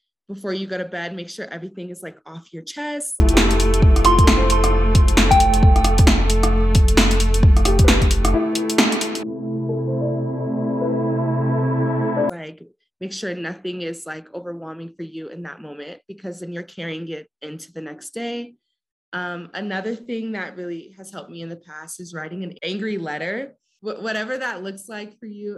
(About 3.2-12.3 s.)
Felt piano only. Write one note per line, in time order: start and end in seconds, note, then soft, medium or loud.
3.20 4.50 E4 medium
3.20 4.03 F4 medium
3.20 3.32 G4 medium
3.20 3.37 A4 medium
3.20 3.97 B4 medium
3.34 4.65 G4 medium
4.05 5.40 F4 medium
4.24 5.55 A4 medium
4.37 5.67 C5 medium
7.66 9.01 G4 medium
7.84 9.16 B4 medium
8.33 9.42 E4 medium
9.69 11.04 A4 medium
9.87 11.19 C5 soft
10.01 11.31 D5 soft
10.81 12.17 B4 medium
12.17 12.30 D4 medium